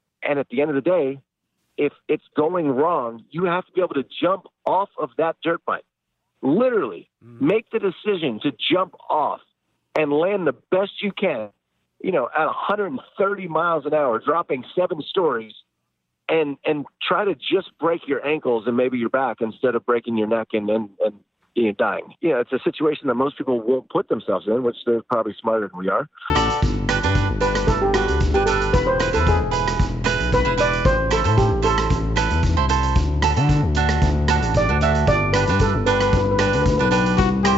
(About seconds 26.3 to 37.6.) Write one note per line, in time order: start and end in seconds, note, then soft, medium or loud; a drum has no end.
26.30 26.63 A4 loud
26.35 26.49 A1 medium
26.35 26.60 F#4 medium
26.35 26.60 A4 medium
26.35 26.60 D5 loud
26.35 cross-stick medium
26.35 closed hi-hat medium
26.50 closed hi-hat medium
26.62 27.00 G1 medium
26.62 kick loud
26.62 closed hi-hat medium
26.89 26.97 D4 medium
26.89 26.97 G4 medium
26.89 26.98 B4 medium
26.89 cross-stick medium
26.89 closed hi-hat medium
27.03 27.28 G2 medium
27.03 27.27 D4 medium
27.03 27.27 G4 medium
27.03 27.27 B4 medium
27.03 closed hi-hat medium
27.15 kick medium
27.15 closed hi-hat medium
27.29 27.66 G1 medium
27.40 27.73 D4 medium
27.40 27.74 G4 medium
27.40 27.69 B4 medium
27.40 27.74 B4 medium
27.40 closed hi-hat medium
27.55 cross-stick medium
27.55 closed hi-hat medium
27.67 28.06 G1 loud
27.67 27.74 A4 medium
27.67 kick loud
27.67 closed hi-hat medium
27.82 27.95 G4 medium
27.94 28.18 D4 medium
27.94 28.36 F#4 medium
27.94 28.18 G4 medium
27.94 28.19 B4 medium
27.94 cross-stick medium
27.94 closed hi-hat medium
28.08 28.33 D2 medium
28.08 closed hi-hat medium
28.20 kick medium
28.20 closed hi-hat medium
28.34 28.71 G1 medium
28.34 28.42 D4 medium
28.34 28.46 G4 medium
28.34 28.42 G4 soft
28.34 28.43 B4 medium
28.46 28.74 D4 medium
28.46 28.74 G4 medium
28.46 28.74 A4 medium
28.46 28.74 B4 medium
28.46 closed hi-hat medium
28.62 closed hi-hat medium
28.73 29.12 E1 medium
28.73 28.88 B4 loud
28.73 kick loud
28.73 closed hi-hat medium
28.87 29.12 C5 medium
28.99 29.08 E4 medium
28.99 29.09 G#4 medium
28.99 29.09 B4 medium
28.99 cross-stick medium
28.99 closed hi-hat medium
29.13 29.39 E2 medium
29.13 29.37 E4 medium
29.13 29.38 G#4 medium
29.13 29.27 A4 medium
29.13 29.38 B4 medium
29.13 closed hi-hat medium
29.27 29.77 G#4 medium
29.27 kick medium
29.27 closed hi-hat medium
29.40 29.77 E1 medium
29.51 29.84 E4 medium
29.51 29.84 G#4 medium
29.51 29.84 B4 medium
29.51 closed hi-hat medium
29.68 cross-stick medium
29.68 closed hi-hat medium
29.80 30.17 E1 loud
29.80 kick loud
29.80 closed hi-hat medium
30.04 30.29 E4 medium
30.04 30.29 G#4 medium
30.04 30.30 B4 loud
30.04 cross-stick medium
30.04 closed hi-hat medium
30.19 30.44 B1 medium
30.19 closed hi-hat medium
30.32 30.60 B4 loud
30.32 kick medium
30.32 closed hi-hat soft
30.45 30.82 E1 medium
30.45 30.53 E4 medium
30.45 30.54 G#4 medium
30.45 30.53 B4 medium
30.57 30.85 E4 medium
30.57 30.85 G#4 medium
30.57 30.85 B4 medium
30.57 30.87 D5 medium
30.57 closed hi-hat medium
30.73 closed hi-hat medium
30.85 31.23 A1 medium
30.85 31.13 C5 loud
30.85 kick loud
30.85 closed hi-hat medium
31.10 31.20 E4 medium
31.10 31.20 A4 medium
31.10 31.37 A4 medium
31.10 31.20 C5 medium
31.10 cross-stick medium
31.10 closed hi-hat medium
31.24 31.50 A2 medium
31.24 31.49 E4 medium
31.24 31.49 A4 medium
31.24 31.49 C5 medium
31.24 closed hi-hat medium
31.37 31.62 G4 medium
31.37 kick medium
31.37 closed hi-hat medium
31.51 31.88 A1 medium
31.62 31.96 E4 medium
31.62 31.96 A4 soft
31.62 32.92 A4 medium
31.62 31.96 C5 medium
31.62 closed hi-hat medium
31.78 cross-stick medium
31.78 closed hi-hat medium
31.90 32.28 A1 loud
31.90 kick loud
31.90 closed hi-hat soft
32.16 32.40 E4 medium
32.16 32.40 A4 medium
32.16 32.41 B4 medium
32.16 cross-stick medium
32.16 closed hi-hat medium
32.30 32.56 E2 medium
32.30 closed hi-hat medium
32.43 kick medium
32.43 closed hi-hat medium
32.57 32.94 C2 medium
32.57 32.65 E4 medium
32.57 32.65 A4 medium
32.57 32.65 C5 loud
32.69 32.96 E4 medium
32.69 32.96 A4 medium
32.69 32.96 C5 medium
32.69 closed hi-hat medium
32.83 closed hi-hat medium
32.95 33.34 D2 medium
32.95 kick loud
32.95 closed hi-hat medium
33.22 33.32 D4 medium
33.22 33.32 F#4 medium
33.22 33.32 A4 loud
33.22 cross-stick medium
33.22 closed hi-hat medium
33.36 33.61 D3 medium
33.36 33.60 D4 medium
33.36 33.61 F#4 medium
33.36 33.61 A4 medium
33.36 closed hi-hat medium
33.49 kick medium
33.49 closed hi-hat medium
33.62 33.99 D2 medium
33.75 34.08 D4 medium
33.75 34.08 F#4 medium
33.75 34.08 A4 medium
33.75 closed hi-hat medium
33.89 cross-stick medium
33.89 closed hi-hat medium
34.02 34.40 D2 loud
34.02 kick medium
34.02 closed hi-hat medium
34.28 34.53 D4 medium
34.28 34.53 F#4 medium
34.28 34.53 A4 medium
34.28 cross-stick medium
34.28 closed hi-hat medium
34.41 34.66 A1 medium
34.41 closed hi-hat medium
34.54 34.81 D5 medium
34.54 kick medium
34.54 closed hi-hat medium
34.68 35.05 D2 medium
34.68 34.76 D4 medium
34.68 34.77 F#4 medium
34.68 34.77 A4 medium
34.81 35.08 D4 medium
34.81 35.08 F#4 medium
34.81 35.08 A4 medium
34.81 35.09 E5 medium
34.81 closed hi-hat medium
34.95 closed hi-hat medium
35.07 35.45 G1 medium
35.07 35.35 D5 loud
35.07 kick medium
35.07 closed hi-hat medium
35.33 35.43 D4 medium
35.33 35.43 G4 medium
35.33 35.61 B4 medium
35.33 35.43 B4 medium
35.33 cross-stick medium
35.33 closed hi-hat medium
35.47 35.72 G2 medium
35.47 35.72 D4 medium
35.47 35.73 G4 medium
35.47 35.72 B4 medium
35.47 closed hi-hat medium
35.59 35.73 A4 medium
35.59 kick medium
35.59 closed hi-hat medium
35.74 36.11 G1 medium
35.86 36.19 D4 medium
35.86 36.19 G4 medium
35.86 35.93 B4 medium
35.86 36.19 B4 medium
35.86 closed hi-hat medium
35.94 36.01 B4 medium
36.01 36.08 B4 medium
36.01 cross-stick medium
36.01 closed hi-hat medium
36.09 36.51 G1 loud
36.09 36.16 B4 soft
36.09 kick loud
36.09 closed hi-hat medium
36.17 36.23 B4 medium
36.25 36.30 B4 medium
36.31 36.38 B4 medium
36.38 36.63 D4 medium
36.38 36.63 G4 medium
36.38 36.46 B4 soft
36.38 36.63 B4 medium
36.38 cross-stick medium
36.38 closed hi-hat medium
36.47 36.54 B4 soft
36.53 36.78 D2 medium
36.53 36.61 B4 soft
36.53 closed hi-hat medium
36.62 36.69 B4 medium
36.62 kick medium
36.62 closed hi-hat medium
36.70 36.77 B4 medium
36.78 37.17 B1 medium
36.78 36.87 D4 medium
36.78 36.88 G4 medium
36.78 36.84 B4 medium
36.78 36.88 B4 medium
36.85 36.91 B4 soft
36.91 37.18 D4 medium
36.91 37.19 G4 medium
36.91 37.19 B4 medium
36.91 37.00 B4 medium
36.91 closed hi-hat medium
37.06 closed hi-hat medium
37.17 37.56 C2 medium
37.17 37.30 F#4 medium
37.17 kick medium
37.17 closed hi-hat medium
37.45 37.54 E4 medium
37.45 37.57 G4 loud
37.45 37.54 G4 medium
37.45 37.54 C5 medium
37.45 cross-stick medium
37.45 closed hi-hat medium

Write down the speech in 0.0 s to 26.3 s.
And at the end of the day, if it's going wrong, you have to be able to jump off of that dirt bike. Literally, mm. make the decision to jump off and land the best you can. You know, at 130 miles an hour, dropping seven stories, and and try to just break your ankles and maybe your back instead of breaking your neck and and, and you know, dying. You know, it's a situation that most people won't put themselves in, which they're probably smarter than we are.